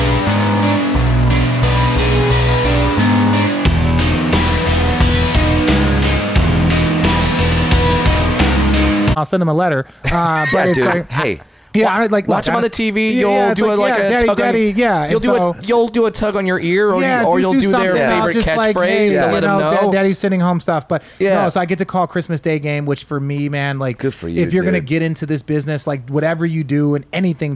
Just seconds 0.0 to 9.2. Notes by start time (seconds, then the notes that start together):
Already playing: B1 B3 D4 G#4 B4
0.27 G#2 B3
0.62 D4
0.95 B1 B2
1.30 D4
1.62 B1 B4
1.96 B1 G#4
2.30 B1 B4
2.64 B1 D4
2.97 G#2 B3
3.33 D4
3.65 E1 E2, kick, ride
3.99 D#4, ride
4.32 E1 B4, snare, ride
4.67 E1 B3, ride
5.00 E1 B4, kick, ride
5.35 E1 D#4, kick, ride
5.68 C#2 G#3, snare, ride
6.02 D#4, snare, ride
6.35 E1 E2, kick, ride
6.70 D#4, ride
7.03 E1 B4, snare, ride
7.39 E1 B3, ride
7.71 E1 B4, kick, ride
7.89 snare
8.06 E1 D#4, kick, ride
8.39 C#2 G#3, snare, ride
8.74 D#4, snare, ride
9.07 B1 B2, kick, ride